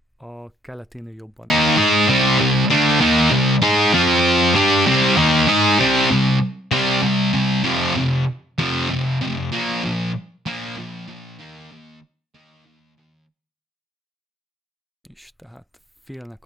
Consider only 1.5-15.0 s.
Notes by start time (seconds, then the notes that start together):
Already playing: D#3 A#3 D#4
1.77 G#3 D#4 G#4
2.08 C3 G3 C4
2.39 C3 G3
2.70 D3 A3 D4
3.00 D#3 A#3 D#4
3.31 C3 G3
3.62 G#3 D#4 G#4
3.92 F3 C4 F4
4.54 G3 D4 G4
4.86 C3 G3 C4
5.17 D#3 A#3 D#4
5.48 G#3 D#4 G#4
5.79 C3 G3 C4
6.11 C3 G3
6.71 C3 G3 C4
7.02 C3 G3
7.33 C3 G3
7.64 F2 C3 F3
7.95 F2 C3
8.58 F2 C3 F3
8.90 F2 C3
9.21 F2 C3
9.52 A#2 F3 A#3
9.84 A#2 F3
10.46 A#2 F3 A#3
10.76 A#2 F3
11.07 A#2 F3
11.39 D#3 A#3 D#4
11.72 D#3 A#3
12.35 D#3 A#3 D#4
12.65 D#3 A#3
12.98 D#3 A#3